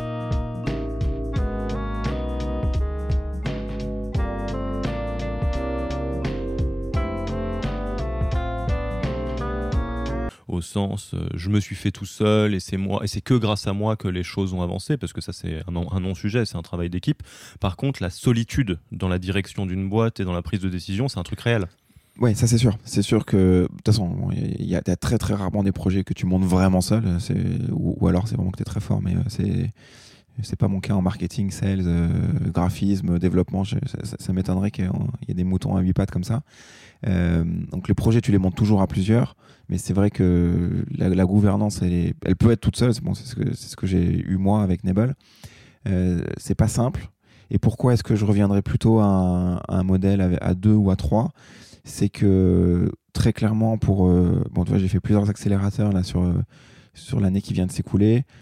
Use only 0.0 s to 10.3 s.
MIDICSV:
0, 0, Header, 1, 6, 480
1, 0, Start_track
1, 0, Tempo, 697674
1, 934, Time_signature, 4, 2, 24, 8
1, 7080, End_track
2, 0, Start_track
2, 0, Title_t, "Vibraphone"
2, 0, Program_c, 0, 11
2, 437, Note_on_c, 0, 61, 89
2, 446, Note_on_c, 0, 63, 76
2, 452, Note_on_c, 0, 67, 83
2, 457, Note_on_c, 0, 70, 78
2, 465, Note_on_c, 0, 76, 96
2, 873, Note_off_c, 0, 61, 0
2, 878, Note_off_c, 0, 63, 0
2, 881, Note_off_c, 0, 67, 0
2, 883, Note_off_c, 0, 70, 0
2, 887, Note_off_c, 0, 76, 0
2, 922, Note_on_c, 0, 56, 73
2, 929, Note_on_c, 0, 61, 64
2, 936, Note_on_c, 0, 66, 71
2, 940, Note_on_c, 0, 70, 64
2, 947, Note_on_c, 0, 75, 75
2, 1763, Note_off_c, 0, 56, 0
2, 1767, Note_off_c, 0, 61, 0
2, 1771, Note_off_c, 0, 66, 0
2, 1772, Note_off_c, 0, 70, 0
2, 1776, Note_off_c, 0, 75, 0
2, 2359, Note_on_c, 0, 56, 70
2, 2366, Note_on_c, 0, 61, 60
2, 2371, Note_on_c, 0, 66, 66
2, 2376, Note_on_c, 0, 71, 68
2, 2386, Note_on_c, 0, 75, 75
2, 2795, Note_off_c, 0, 56, 0
2, 2798, Note_off_c, 0, 61, 0
2, 2800, Note_off_c, 0, 66, 0
2, 2803, Note_off_c, 0, 71, 0
2, 2808, Note_off_c, 0, 75, 0
2, 2838, Note_on_c, 0, 55, 67
2, 2843, Note_on_c, 0, 60, 67
2, 2848, Note_on_c, 0, 65, 62
2, 2858, Note_on_c, 0, 69, 69
2, 2862, Note_on_c, 0, 74, 77
2, 3681, Note_off_c, 0, 55, 0
2, 3684, Note_off_c, 0, 60, 0
2, 3687, Note_off_c, 0, 65, 0
2, 3691, Note_off_c, 0, 69, 0
2, 3693, Note_off_c, 0, 74, 0
2, 3801, Note_on_c, 0, 60, 79
2, 3810, Note_on_c, 0, 64, 70
2, 3813, Note_on_c, 0, 67, 63
2, 3819, Note_on_c, 0, 70, 72
2, 3825, Note_on_c, 0, 73, 79
2, 4235, Note_off_c, 0, 60, 0
2, 4240, Note_off_c, 0, 64, 0
2, 4241, Note_off_c, 0, 67, 0
2, 4244, Note_off_c, 0, 70, 0
2, 4247, Note_off_c, 0, 73, 0
2, 4281, Note_on_c, 0, 60, 82
2, 4288, Note_on_c, 0, 64, 87
2, 4293, Note_on_c, 0, 67, 83
2, 4300, Note_on_c, 0, 70, 80
2, 4307, Note_on_c, 0, 72, 104
2, 4715, Note_off_c, 0, 60, 0
2, 4719, Note_off_c, 0, 64, 0
2, 4721, Note_off_c, 0, 67, 0
2, 4725, Note_off_c, 0, 70, 0
2, 4728, Note_off_c, 0, 72, 0
2, 4764, Note_on_c, 0, 56, 60
2, 4770, Note_on_c, 0, 62, 61
2, 4775, Note_on_c, 0, 67, 72
2, 4782, Note_on_c, 0, 71, 62
2, 4785, Note_on_c, 0, 76, 85
2, 4808, Note_on_c, 0, 57, 71
2, 4828, Note_off_c, 0, 56, 0
2, 5608, Note_off_c, 0, 62, 0
2, 5610, Note_off_c, 0, 67, 0
2, 5613, Note_off_c, 0, 71, 0
2, 5615, Note_off_c, 0, 76, 0
2, 5626, Note_off_c, 0, 57, 0
2, 6196, Note_on_c, 0, 57, 72
2, 6207, Note_on_c, 0, 62, 69
2, 6213, Note_on_c, 0, 67, 68
2, 6217, Note_on_c, 0, 72, 69
2, 6223, Note_on_c, 0, 76, 73
2, 6633, Note_off_c, 0, 57, 0
2, 6638, Note_off_c, 0, 62, 0
2, 6641, Note_off_c, 0, 67, 0
2, 6643, Note_off_c, 0, 72, 0
2, 6646, Note_off_c, 0, 76, 0
2, 6683, Note_on_c, 0, 58, 75
2, 6686, Note_on_c, 0, 61, 66
2, 6692, Note_on_c, 0, 64, 65
2, 6701, Note_on_c, 0, 68, 67
2, 6705, Note_on_c, 0, 73, 76
2, 7080, Note_off_c, 0, 58, 0
2, 7080, Note_off_c, 0, 61, 0
2, 7080, Note_off_c, 0, 64, 0
2, 7080, Note_off_c, 0, 68, 0
2, 7080, Note_off_c, 0, 73, 0
2, 7080, End_track
3, 0, Start_track
3, 0, Title_t, "Tenor saxophone"
3, 0, Program_c, 1, 66
3, 0, Note_on_c, 1, 63, 97
3, 667, Note_off_c, 1, 63, 0
3, 916, Note_on_c, 1, 61, 74
3, 950, Note_on_c, 1, 59, 88
3, 960, Note_off_c, 1, 61, 0
3, 1204, Note_on_c, 1, 61, 93
3, 1214, Note_off_c, 1, 59, 0
3, 1456, Note_on_c, 1, 63, 97
3, 1467, Note_off_c, 1, 61, 0
3, 1915, Note_off_c, 1, 63, 0
3, 1925, Note_on_c, 1, 56, 82
3, 2362, Note_off_c, 1, 56, 0
3, 2878, Note_on_c, 1, 58, 90
3, 3090, Note_off_c, 1, 58, 0
3, 3118, Note_on_c, 1, 60, 92
3, 3330, Note_off_c, 1, 60, 0
3, 3351, Note_on_c, 1, 62, 100
3, 3566, Note_off_c, 1, 62, 0
3, 3586, Note_on_c, 1, 62, 97
3, 4512, Note_off_c, 1, 62, 0
3, 4790, Note_on_c, 1, 64, 97
3, 5018, Note_on_c, 1, 60, 93
3, 5028, Note_off_c, 1, 64, 0
3, 5261, Note_on_c, 1, 59, 90
3, 5271, Note_off_c, 1, 60, 0
3, 5500, Note_on_c, 1, 57, 92
3, 5510, Note_off_c, 1, 59, 0
3, 5737, Note_off_c, 1, 57, 0
3, 5745, Note_on_c, 1, 65, 107
3, 5963, Note_off_c, 1, 65, 0
3, 5978, Note_on_c, 1, 62, 101
3, 6229, Note_on_c, 1, 60, 94
3, 6240, Note_off_c, 1, 62, 0
3, 6461, Note_off_c, 1, 60, 0
3, 6468, Note_on_c, 1, 59, 92
3, 6699, Note_on_c, 1, 61, 88
3, 6709, Note_off_c, 1, 59, 0
3, 6946, Note_on_c, 1, 58, 84
3, 6956, Note_off_c, 1, 61, 0
3, 7080, Note_off_c, 1, 58, 0
3, 7080, End_track
4, 0, Start_track
4, 0, Title_t, "Trombone"
4, 0, Program_c, 2, 57
4, 0, Note_on_c, 2, 58, 88
4, 666, Note_off_c, 2, 58, 0
4, 903, Note_on_c, 2, 58, 56
4, 938, Note_on_c, 2, 56, 82
4, 948, Note_off_c, 2, 58, 0
4, 1186, Note_on_c, 2, 58, 74
4, 1196, Note_off_c, 2, 56, 0
4, 1429, Note_on_c, 2, 59, 95
4, 1440, Note_off_c, 2, 58, 0
4, 1901, Note_off_c, 2, 59, 0
4, 1904, Note_on_c, 2, 51, 64
4, 2351, Note_off_c, 2, 51, 0
4, 2859, Note_on_c, 2, 55, 82
4, 3080, Note_off_c, 2, 55, 0
4, 3097, Note_on_c, 2, 57, 67
4, 3319, Note_off_c, 2, 57, 0
4, 3330, Note_on_c, 2, 58, 85
4, 3555, Note_off_c, 2, 58, 0
4, 3567, Note_on_c, 2, 58, 97
4, 4503, Note_off_c, 2, 58, 0
4, 4766, Note_on_c, 2, 60, 89
4, 5007, Note_on_c, 2, 57, 79
4, 5017, Note_off_c, 2, 60, 0
4, 5239, Note_on_c, 2, 55, 82
4, 5250, Note_off_c, 2, 57, 0
4, 5471, Note_on_c, 2, 53, 77
4, 5482, Note_off_c, 2, 55, 0
4, 5716, Note_off_c, 2, 53, 0
4, 5720, Note_on_c, 2, 60, 85
4, 5949, Note_off_c, 2, 60, 0
4, 5967, Note_on_c, 2, 59, 84
4, 6204, Note_on_c, 2, 57, 80
4, 6215, Note_off_c, 2, 59, 0
4, 6449, Note_off_c, 2, 57, 0
4, 6454, Note_on_c, 2, 55, 79
4, 6696, Note_on_c, 2, 58, 84
4, 6706, Note_off_c, 2, 55, 0
4, 6939, Note_on_c, 2, 54, 69
4, 6950, Note_off_c, 2, 58, 0
4, 7080, Note_off_c, 2, 54, 0
4, 7080, End_track
5, 0, Start_track
5, 0, Title_t, "Fingered electric bass"
5, 0, Program_c, 3, 33
5, 0, Note_on_c, 3, 46, 96
5, 433, Note_off_c, 3, 46, 0
5, 455, Note_on_c, 3, 33, 82
5, 910, Note_off_c, 3, 33, 0
5, 936, Note_on_c, 3, 32, 98
5, 1415, Note_off_c, 3, 32, 0
5, 1415, Note_on_c, 3, 35, 93
5, 1793, Note_off_c, 3, 35, 0
5, 1889, Note_on_c, 3, 37, 91
5, 2372, Note_off_c, 3, 37, 0
5, 2372, Note_on_c, 3, 32, 83
5, 2829, Note_off_c, 3, 32, 0
5, 2852, Note_on_c, 3, 31, 97
5, 3309, Note_off_c, 3, 31, 0
5, 3336, Note_on_c, 3, 33, 87
5, 3713, Note_off_c, 3, 33, 0
5, 3817, Note_on_c, 3, 36, 109
5, 4043, Note_off_c, 3, 36, 0
5, 4056, Note_on_c, 3, 37, 107
5, 4283, Note_off_c, 3, 37, 0
5, 4296, Note_on_c, 3, 30, 79
5, 4751, Note_off_c, 3, 30, 0
5, 4773, Note_on_c, 3, 29, 107
5, 5229, Note_off_c, 3, 29, 0
5, 5253, Note_on_c, 3, 31, 84
5, 5481, Note_off_c, 3, 31, 0
5, 5497, Note_on_c, 3, 35, 88
5, 5724, Note_off_c, 3, 35, 0
5, 5730, Note_on_c, 3, 33, 91
5, 6188, Note_off_c, 3, 33, 0
5, 6215, Note_on_c, 3, 35, 90
5, 6670, Note_off_c, 3, 35, 0
5, 6693, Note_on_c, 3, 34, 88
5, 7080, Note_off_c, 3, 34, 0
5, 7080, End_track
6, 0, Start_track
6, 0, Title_t, "Drums"
6, 141, Note_on_c, 9, 63, 42
6, 141, Note_on_c, 9, 82, 40
6, 210, Note_off_c, 9, 63, 0
6, 210, Note_off_c, 9, 82, 0
6, 212, Note_on_c, 9, 36, 89
6, 221, Note_on_c, 9, 42, 80
6, 221, Note_on_c, 9, 82, 44
6, 281, Note_off_c, 9, 36, 0
6, 290, Note_off_c, 9, 42, 0
6, 290, Note_off_c, 9, 82, 0
6, 377, Note_on_c, 9, 63, 64
6, 377, Note_on_c, 9, 82, 43
6, 445, Note_off_c, 9, 63, 0
6, 445, Note_off_c, 9, 82, 0
6, 455, Note_on_c, 9, 63, 61
6, 455, Note_on_c, 9, 82, 61
6, 461, Note_on_c, 9, 38, 109
6, 464, Note_on_c, 9, 42, 81
6, 524, Note_off_c, 9, 63, 0
6, 524, Note_off_c, 9, 82, 0
6, 530, Note_off_c, 9, 38, 0
6, 533, Note_off_c, 9, 42, 0
6, 616, Note_on_c, 9, 82, 39
6, 685, Note_off_c, 9, 82, 0
6, 694, Note_on_c, 9, 42, 55
6, 695, Note_on_c, 9, 36, 81
6, 702, Note_on_c, 9, 38, 31
6, 702, Note_on_c, 9, 64, 65
6, 702, Note_on_c, 9, 82, 47
6, 763, Note_off_c, 9, 42, 0
6, 764, Note_off_c, 9, 36, 0
6, 771, Note_off_c, 9, 38, 0
6, 771, Note_off_c, 9, 64, 0
6, 771, Note_off_c, 9, 82, 0
6, 854, Note_on_c, 9, 82, 46
6, 923, Note_off_c, 9, 82, 0
6, 935, Note_on_c, 9, 36, 98
6, 935, Note_on_c, 9, 42, 87
6, 942, Note_on_c, 9, 82, 63
6, 1004, Note_off_c, 9, 36, 0
6, 1004, Note_off_c, 9, 42, 0
6, 1010, Note_off_c, 9, 82, 0
6, 1097, Note_on_c, 9, 82, 44
6, 1165, Note_off_c, 9, 82, 0
6, 1166, Note_on_c, 9, 42, 66
6, 1170, Note_on_c, 9, 64, 64
6, 1170, Note_on_c, 9, 82, 45
6, 1235, Note_off_c, 9, 42, 0
6, 1239, Note_off_c, 9, 64, 0
6, 1239, Note_off_c, 9, 82, 0
6, 1334, Note_on_c, 9, 82, 39
6, 1403, Note_off_c, 9, 82, 0
6, 1406, Note_on_c, 9, 42, 85
6, 1415, Note_on_c, 9, 38, 90
6, 1418, Note_on_c, 9, 82, 54
6, 1474, Note_off_c, 9, 42, 0
6, 1483, Note_off_c, 9, 38, 0
6, 1486, Note_off_c, 9, 82, 0
6, 1573, Note_on_c, 9, 82, 45
6, 1642, Note_off_c, 9, 82, 0
6, 1652, Note_on_c, 9, 42, 67
6, 1655, Note_on_c, 9, 64, 65
6, 1655, Note_on_c, 9, 82, 45
6, 1721, Note_off_c, 9, 42, 0
6, 1724, Note_off_c, 9, 64, 0
6, 1724, Note_off_c, 9, 82, 0
6, 1809, Note_on_c, 9, 36, 97
6, 1810, Note_on_c, 9, 82, 42
6, 1878, Note_off_c, 9, 36, 0
6, 1879, Note_off_c, 9, 82, 0
6, 1883, Note_on_c, 9, 42, 79
6, 1890, Note_on_c, 9, 36, 79
6, 1890, Note_on_c, 9, 82, 57
6, 1951, Note_off_c, 9, 42, 0
6, 1958, Note_off_c, 9, 82, 0
6, 1959, Note_off_c, 9, 36, 0
6, 2054, Note_on_c, 9, 63, 46
6, 2054, Note_on_c, 9, 82, 44
6, 2123, Note_off_c, 9, 63, 0
6, 2123, Note_off_c, 9, 82, 0
6, 2128, Note_on_c, 9, 82, 38
6, 2131, Note_on_c, 9, 36, 96
6, 2143, Note_on_c, 9, 42, 74
6, 2197, Note_off_c, 9, 82, 0
6, 2200, Note_off_c, 9, 36, 0
6, 2212, Note_off_c, 9, 42, 0
6, 2292, Note_on_c, 9, 63, 60
6, 2292, Note_on_c, 9, 82, 48
6, 2361, Note_off_c, 9, 63, 0
6, 2361, Note_off_c, 9, 82, 0
6, 2372, Note_on_c, 9, 63, 64
6, 2372, Note_on_c, 9, 82, 56
6, 2379, Note_on_c, 9, 38, 111
6, 2382, Note_on_c, 9, 42, 79
6, 2440, Note_off_c, 9, 63, 0
6, 2440, Note_off_c, 9, 82, 0
6, 2448, Note_off_c, 9, 38, 0
6, 2451, Note_off_c, 9, 42, 0
6, 2529, Note_on_c, 9, 82, 37
6, 2540, Note_on_c, 9, 38, 34
6, 2598, Note_off_c, 9, 82, 0
6, 2609, Note_off_c, 9, 38, 0
6, 2613, Note_on_c, 9, 42, 53
6, 2618, Note_on_c, 9, 64, 58
6, 2618, Note_on_c, 9, 82, 48
6, 2682, Note_off_c, 9, 42, 0
6, 2687, Note_off_c, 9, 64, 0
6, 2687, Note_off_c, 9, 82, 0
6, 2776, Note_on_c, 9, 82, 41
6, 2845, Note_off_c, 9, 82, 0
6, 2852, Note_on_c, 9, 42, 91
6, 2853, Note_on_c, 9, 36, 108
6, 2861, Note_on_c, 9, 82, 62
6, 2921, Note_off_c, 9, 36, 0
6, 2921, Note_off_c, 9, 42, 0
6, 2929, Note_off_c, 9, 82, 0
6, 3017, Note_on_c, 9, 82, 47
6, 3084, Note_on_c, 9, 42, 78
6, 3086, Note_off_c, 9, 82, 0
6, 3089, Note_on_c, 9, 64, 61
6, 3089, Note_on_c, 9, 82, 42
6, 3152, Note_off_c, 9, 42, 0
6, 3158, Note_off_c, 9, 64, 0
6, 3158, Note_off_c, 9, 82, 0
6, 3255, Note_on_c, 9, 82, 42
6, 3324, Note_off_c, 9, 82, 0
6, 3326, Note_on_c, 9, 42, 85
6, 3335, Note_on_c, 9, 38, 102
6, 3340, Note_on_c, 9, 82, 60
6, 3395, Note_off_c, 9, 42, 0
6, 3404, Note_off_c, 9, 38, 0
6, 3409, Note_off_c, 9, 82, 0
6, 3489, Note_on_c, 9, 82, 48
6, 3557, Note_off_c, 9, 82, 0
6, 3573, Note_on_c, 9, 42, 65
6, 3574, Note_on_c, 9, 64, 61
6, 3574, Note_on_c, 9, 82, 41
6, 3642, Note_off_c, 9, 42, 0
6, 3643, Note_off_c, 9, 64, 0
6, 3643, Note_off_c, 9, 82, 0
6, 3729, Note_on_c, 9, 36, 100
6, 3732, Note_on_c, 9, 82, 43
6, 3797, Note_off_c, 9, 36, 0
6, 3801, Note_off_c, 9, 82, 0
6, 3805, Note_on_c, 9, 42, 84
6, 3815, Note_on_c, 9, 82, 60
6, 3874, Note_off_c, 9, 42, 0
6, 3884, Note_off_c, 9, 82, 0
6, 3979, Note_on_c, 9, 63, 43
6, 3979, Note_on_c, 9, 82, 45
6, 4048, Note_off_c, 9, 63, 0
6, 4048, Note_off_c, 9, 82, 0
6, 4060, Note_on_c, 9, 82, 46
6, 4063, Note_on_c, 9, 42, 81
6, 4128, Note_off_c, 9, 82, 0
6, 4132, Note_off_c, 9, 42, 0
6, 4214, Note_on_c, 9, 63, 67
6, 4214, Note_on_c, 9, 82, 46
6, 4283, Note_off_c, 9, 63, 0
6, 4283, Note_off_c, 9, 82, 0
6, 4297, Note_on_c, 9, 38, 108
6, 4298, Note_on_c, 9, 63, 60
6, 4298, Note_on_c, 9, 82, 62
6, 4300, Note_on_c, 9, 42, 79
6, 4366, Note_off_c, 9, 38, 0
6, 4367, Note_off_c, 9, 63, 0
6, 4367, Note_off_c, 9, 82, 0
6, 4369, Note_off_c, 9, 42, 0
6, 4455, Note_on_c, 9, 82, 38
6, 4524, Note_off_c, 9, 82, 0
6, 4530, Note_on_c, 9, 42, 54
6, 4532, Note_on_c, 9, 36, 89
6, 4542, Note_on_c, 9, 64, 63
6, 4542, Note_on_c, 9, 82, 47
6, 4599, Note_off_c, 9, 42, 0
6, 4601, Note_off_c, 9, 36, 0
6, 4611, Note_off_c, 9, 64, 0
6, 4611, Note_off_c, 9, 82, 0
6, 4697, Note_on_c, 9, 82, 45
6, 4765, Note_off_c, 9, 82, 0
6, 4773, Note_on_c, 9, 36, 105
6, 4773, Note_on_c, 9, 42, 79
6, 4774, Note_on_c, 9, 82, 62
6, 4842, Note_off_c, 9, 36, 0
6, 4842, Note_off_c, 9, 42, 0
6, 4843, Note_off_c, 9, 82, 0
6, 4934, Note_on_c, 9, 82, 49
6, 5002, Note_off_c, 9, 82, 0
6, 5003, Note_on_c, 9, 42, 74
6, 5011, Note_on_c, 9, 64, 61
6, 5011, Note_on_c, 9, 82, 42
6, 5072, Note_off_c, 9, 42, 0
6, 5079, Note_off_c, 9, 64, 0
6, 5079, Note_off_c, 9, 82, 0
6, 5177, Note_on_c, 9, 82, 40
6, 5246, Note_off_c, 9, 82, 0
6, 5246, Note_on_c, 9, 42, 79
6, 5255, Note_on_c, 9, 38, 97
6, 5256, Note_on_c, 9, 82, 56
6, 5315, Note_off_c, 9, 42, 0
6, 5324, Note_off_c, 9, 38, 0
6, 5325, Note_off_c, 9, 82, 0
6, 5409, Note_on_c, 9, 82, 48
6, 5478, Note_off_c, 9, 82, 0
6, 5491, Note_on_c, 9, 42, 64
6, 5494, Note_on_c, 9, 64, 59
6, 5494, Note_on_c, 9, 82, 43
6, 5560, Note_off_c, 9, 42, 0
6, 5563, Note_off_c, 9, 64, 0
6, 5563, Note_off_c, 9, 82, 0
6, 5648, Note_on_c, 9, 36, 92
6, 5657, Note_on_c, 9, 82, 45
6, 5716, Note_off_c, 9, 36, 0
6, 5720, Note_on_c, 9, 42, 82
6, 5726, Note_off_c, 9, 82, 0
6, 5728, Note_on_c, 9, 36, 76
6, 5738, Note_on_c, 9, 82, 59
6, 5789, Note_off_c, 9, 42, 0
6, 5796, Note_off_c, 9, 36, 0
6, 5807, Note_off_c, 9, 82, 0
6, 5902, Note_on_c, 9, 63, 44
6, 5902, Note_on_c, 9, 82, 47
6, 5969, Note_on_c, 9, 36, 91
6, 5971, Note_off_c, 9, 63, 0
6, 5971, Note_off_c, 9, 82, 0
6, 5978, Note_on_c, 9, 42, 77
6, 5980, Note_on_c, 9, 82, 40
6, 6038, Note_off_c, 9, 36, 0
6, 6046, Note_off_c, 9, 42, 0
6, 6049, Note_off_c, 9, 82, 0
6, 6128, Note_on_c, 9, 63, 64
6, 6128, Note_on_c, 9, 82, 42
6, 6197, Note_off_c, 9, 63, 0
6, 6197, Note_off_c, 9, 82, 0
6, 6214, Note_on_c, 9, 63, 60
6, 6214, Note_on_c, 9, 82, 59
6, 6215, Note_on_c, 9, 38, 120
6, 6218, Note_on_c, 9, 42, 76
6, 6282, Note_off_c, 9, 63, 0
6, 6282, Note_off_c, 9, 82, 0
6, 6284, Note_off_c, 9, 38, 0
6, 6286, Note_off_c, 9, 42, 0
6, 6370, Note_on_c, 9, 82, 38
6, 6379, Note_on_c, 9, 38, 31
6, 6439, Note_off_c, 9, 82, 0
6, 6447, Note_off_c, 9, 38, 0
6, 6449, Note_on_c, 9, 42, 54
6, 6461, Note_on_c, 9, 64, 62
6, 6461, Note_on_c, 9, 82, 45
6, 6518, Note_off_c, 9, 42, 0
6, 6529, Note_off_c, 9, 64, 0
6, 6529, Note_off_c, 9, 82, 0
6, 6615, Note_on_c, 9, 82, 47
6, 6684, Note_off_c, 9, 82, 0
6, 6688, Note_on_c, 9, 42, 85
6, 6692, Note_on_c, 9, 36, 107
6, 6698, Note_on_c, 9, 82, 61
6, 6757, Note_off_c, 9, 42, 0
6, 6761, Note_off_c, 9, 36, 0
6, 6767, Note_off_c, 9, 82, 0
6, 6855, Note_on_c, 9, 82, 44
6, 6920, Note_on_c, 9, 42, 76
6, 6924, Note_off_c, 9, 82, 0
6, 6928, Note_on_c, 9, 64, 59
6, 6928, Note_on_c, 9, 82, 44
6, 6989, Note_off_c, 9, 42, 0
6, 6997, Note_off_c, 9, 64, 0
6, 6997, Note_off_c, 9, 82, 0
6, 7080, End_track
0, 0, End_of_file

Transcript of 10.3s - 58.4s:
au sens euh, je me suis fait tout seul et c'est moi et c'est que grâce à moi que les choses ont avancé parce que ça c'est un, un non-sujet, c'est un travail d'équipe. Par contre, la solitude dans la direction d'une boîte et dans la prise de décision, c'est un truc réel. Oui, ça c'est sûr. C'est sûr que de toute façon, il y, a très très rarement des projets que tu montes vraiment seul, ou, ou alors c'est vraiment que tu es très fort, mais euh, c'est c'est pas mon cas en marketing, sales, euh, graphisme, développement. ça, m'étonnerait qu'il y ait des moutons à huit pattes comme ça. Euh, donc les projets, tu les montes toujours à plusieurs, mais c'est vrai que la, gouvernance, elle, elle, peut être toute seule. C'est bon, ce que, ce que j'ai eu moi avec Nebel. Euh, c'est pas simple. Et pourquoi est-ce que je reviendrais plutôt à un, modèle à, deux ou à trois? C'est que très clairement, pour euh, bon, tu vois, j'ai fait plusieurs accélérateurs là sur sur l'année qui vient de s'écouler